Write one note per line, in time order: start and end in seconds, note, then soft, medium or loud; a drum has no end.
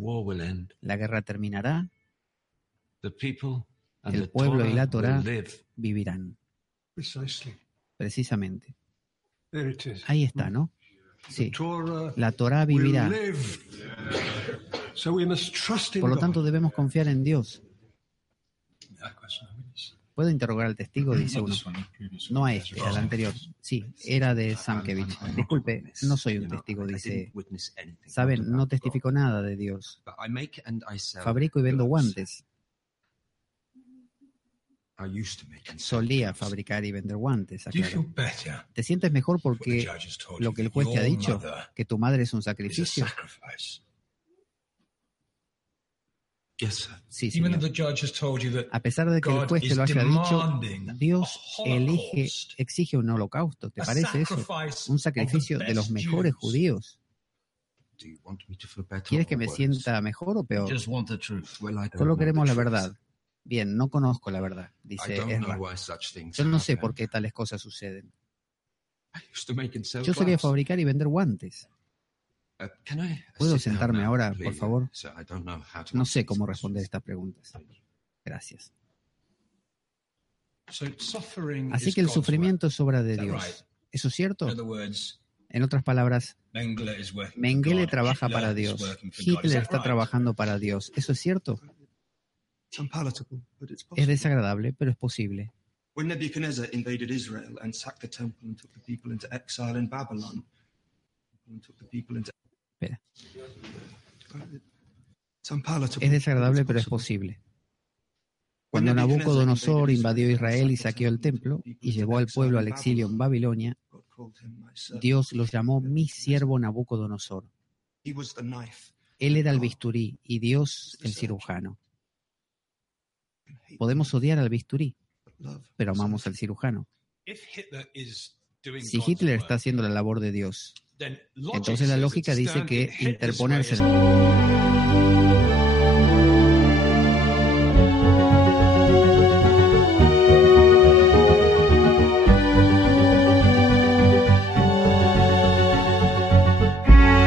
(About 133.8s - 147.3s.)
133.80 135.43 G1 soft
133.80 135.43 G2 soft
133.80 134.33 C#4 soft
133.80 135.44 G4 soft
133.80 134.32 B4 soft
133.80 135.43 B4 soft
133.80 135.44 B4 soft
133.80 136.57 G5 soft
134.05 taiko soft
134.33 134.89 B3 soft
134.33 134.62 A4 soft
134.62 135.48 G4 soft
134.91 135.33 D4 medium
135.35 135.48 B3 soft
135.47 137.71 D2 soft
135.47 135.90 A3 medium
135.47 137.71 A4 soft
135.47 136.04 A4 soft
135.47 137.71 D5 soft
136.05 136.61 E4 medium
136.05 136.33 B4 soft
136.33 136.61 A4 soft
136.61 137.75 D4 soft
136.61 136.90 G4 soft
136.61 137.74 F5 soft
136.91 137.75 F4 soft
137.74 137.81 F#1 soft
137.74 137.80 F#2 medium
137.74 138.85 C#4 medium
137.74 137.80 C#4 soft
137.74 138.02 A4 soft
137.74 138.03 A4 soft
137.74 139.96 C#5 soft
137.74 142.24 F#5 soft
137.74 taiko soft
138.03 138.09 F#1 soft
138.03 138.08 F#2 soft
138.03 138.09 A4 soft
138.03 138.31 B4 soft
138.17 138.23 F#2 soft
138.17 138.23 F#4 soft
138.31 138.37 F#1 medium
138.31 138.37 F#2 medium
138.31 138.37 C#4 medium
138.31 139.44 C#5 soft
138.45 138.51 F#2 soft
138.45 138.51 F#4 soft
138.59 138.65 F#1 soft
138.59 138.65 F#2 soft
138.59 138.65 A4 soft
138.59 taiko soft
138.73 138.79 F#2 soft
138.73 138.79 F#4 soft
138.87 138.93 F#1 medium
138.87 138.93 F#2 soft
138.87 138.93 C#4 soft
138.87 139.43 F#4 medium
139.01 139.08 F#2 soft
139.01 139.07 F#4 soft
139.15 139.22 F#1 soft
139.15 139.21 F#2 soft
139.15 139.21 A4 soft
139.29 139.36 F#2 soft
139.29 139.35 F#4 soft
139.43 139.49 F#1 medium
139.43 139.49 F#2 medium
139.43 139.49 C#4 medium
139.43 139.86 F#4 medium
139.43 140.00 A4 medium
139.57 139.63 F#2 soft
139.57 139.63 F#4 soft
139.71 139.78 F#1 soft
139.71 139.77 F#2 soft
139.71 139.77 A4 soft
139.85 140.00 E4 medium
139.99 140.06 D#2 medium
139.99 140.06 D#2 soft
139.99 140.06 D#4 soft
139.99 141.12 F#4 medium
139.99 140.27 A#4 soft
139.99 142.24 D#5 soft
139.99 142.24 D#5 medium
140.28 140.34 D#2 soft
140.28 140.34 A#4 soft
140.28 140.57 C5 soft
140.42 140.48 D#2 soft
140.42 140.48 F#4 soft
140.56 140.62 D#2 medium
140.56 140.63 D#2 soft
140.56 140.62 D#4 soft
140.56 140.85 A#4 soft
140.71 140.77 D#2 soft
140.71 140.76 F#4 soft
140.84 140.90 D#2 soft
140.84 140.91 D#2 soft
140.84 140.90 A#4 soft
140.84 141.13 C#5 medium
140.98 141.05 D#2 soft
140.98 141.04 F#4 soft
141.12 141.18 D#2 soft
141.12 141.20 D#2 medium
141.12 141.19 D#4 medium
141.12 141.69 G#4 medium
141.12 141.42 C5 soft
141.27 141.34 D#2 soft
141.27 141.33 F#4 soft
141.41 141.47 D#2 soft
141.41 141.48 D#2 soft
141.41 141.47 A#4 soft
141.41 141.70 A#4 soft
141.55 141.62 D#2 soft
141.55 141.61 F#4 soft
141.69 141.76 D#2 medium
141.69 141.76 D#4 medium
141.69 142.27 F#4 medium
141.69 141.99 G#4 soft
141.83 141.91 D#2 soft
141.83 141.89 F#4 soft
141.98 142.04 D#2 soft
141.98 142.05 D#2 soft
141.98 142.04 A#4 soft
141.98 142.28 A#4 soft
142.27 142.33 G1 soft
142.27 142.33 G2 medium
142.27 142.33 D4 soft
142.27 142.85 D4 medium
142.27 142.54 B4 soft
142.27 143.42 B4 soft
142.27 144.52 D5 soft
142.27 144.52 G5 soft
142.27 taiko soft
142.55 142.61 G1 soft
142.55 142.62 G2 soft
142.55 142.61 B4 soft
142.69 142.76 G2 soft
142.69 142.75 G4 soft
142.83 142.90 G1 soft
142.83 142.90 G2 soft
142.83 143.42 C#4 medium
142.83 142.89 D4 soft
142.97 143.05 G2 soft
142.97 143.03 G4 soft
143.12 143.18 G1 soft
143.12 143.19 G2 soft
143.12 143.18 B4 soft
143.26 143.34 G2 soft
143.26 143.32 G4 soft
143.40 143.47 G1 soft
143.40 143.48 G2 soft
143.40 144.40 B3 medium
143.40 143.46 D4 soft
143.40 143.98 D5 soft
143.55 143.63 G2 soft
143.55 143.61 G4 soft
143.69 143.77 G1 soft
143.69 143.76 G2 soft
143.69 143.75 B4 soft
143.83 143.91 G2 soft
143.83 143.89 G4 soft
143.97 144.04 G1 soft
143.97 144.06 G2 soft
143.97 144.03 D4 soft
143.97 144.27 B4 soft
144.11 144.20 G2 soft
144.11 144.18 G4 soft
144.26 144.34 G1 soft
144.26 144.34 G2 soft
144.26 144.57 G4 soft
144.26 144.32 B4 soft
144.55 144.63 F#1 soft
144.55 144.63 F#2 soft
144.55 145.13 G3 medium
144.55 144.61 C#4 soft
144.55 146.60 A4 soft
144.55 146.67 C#5 soft
144.55 146.64 F#5 soft
144.55 146.68 A5 soft
144.85 144.92 F#1 soft
144.85 144.92 F#2 soft
144.85 144.91 A4 soft
144.99 145.06 F#2 soft
144.99 145.05 F#4 soft
145.14 145.21 F#1 soft
145.14 145.20 F#2 soft
145.14 146.60 F#3 soft
145.14 145.20 C#4 soft
145.28 145.35 F#2 soft
145.28 145.34 F#4 soft
145.43 145.50 F#1 soft
145.43 145.49 F#2 soft
145.43 145.49 A4 soft
145.56 145.63 F#2 soft
145.56 145.62 F#4 soft
145.71 145.79 F#1 soft
145.71 145.78 F#2 soft
145.71 145.77 C#4 soft
145.85 145.92 F#2 soft
145.85 145.91 F#4 soft
146.00 146.08 F#1 soft
146.00 146.06 F#2 soft
146.00 146.06 A4 soft
146.15 146.22 F#2 soft
146.15 146.21 F#4 soft
146.30 146.37 F#1 soft
146.30 146.36 F#2 soft
146.30 146.36 C#4 soft
146.45 146.51 F#2 soft
146.45 146.51 F#4 soft
146.60 146.66 F#1 soft
146.60 146.65 F#2 soft
146.60 146.66 A4 soft
146.88 147.26 F#2 soft
146.88 147.26 F#3 soft
146.88 147.26 F#3 medium
146.88 147.26 C#4 soft
146.88 147.26 C#4 medium
146.88 147.26 A4 soft
146.88 147.26 A4 medium
146.88 147.26 F#5 soft
146.88 147.26 A5 medium
146.88 taiko medium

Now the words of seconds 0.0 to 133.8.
la guerra terminará, el pueblo y la Torah vivirán. Precisamente. Ahí está, ¿no? Sí, la Torah vivirá. Por lo tanto, debemos confiar en Dios. ¿Puedo interrogar al testigo? Dice uno. No a este, al anterior. Sí, era de Samkevich. Disculpe, no soy un testigo, dice. Saben, no testifico nada de Dios. Fabrico y vendo guantes. Solía fabricar y vender guantes, ¿Te sientes mejor porque lo que el juez te ha dicho, que tu madre es un sacrificio? Sí, A pesar de que el juez te lo haya dicho, Dios elige, exige un holocausto. ¿Te parece eso? Un sacrificio de los mejores judíos. ¿Quieres que me sienta mejor o peor? Solo queremos la verdad. Bien, no conozco la verdad, dice Ezra. Yo no sé por qué tales cosas suceden. Yo solía fabricar y vender guantes. Uh, ¿Puedo sentarme ahora, por favor? No sé cómo responder estas preguntas. Gracias. Así que el sufrimiento es obra de Dios. ¿Eso es cierto? En otras palabras, Mengele trabaja para Dios. Hitler está trabajando para Dios. ¿Eso es cierto? Es desagradable, pero es posible. Es desagradable, pero es posible. Cuando Nabucodonosor invadió Israel y saqueó el templo y llevó al pueblo al exilio en Babilonia, Dios los llamó mi siervo Nabucodonosor. Él era el bisturí y Dios el cirujano. Podemos odiar al bisturí, pero amamos al cirujano. Si Hitler está haciendo la labor de Dios entonces la lógica dice que interponerse en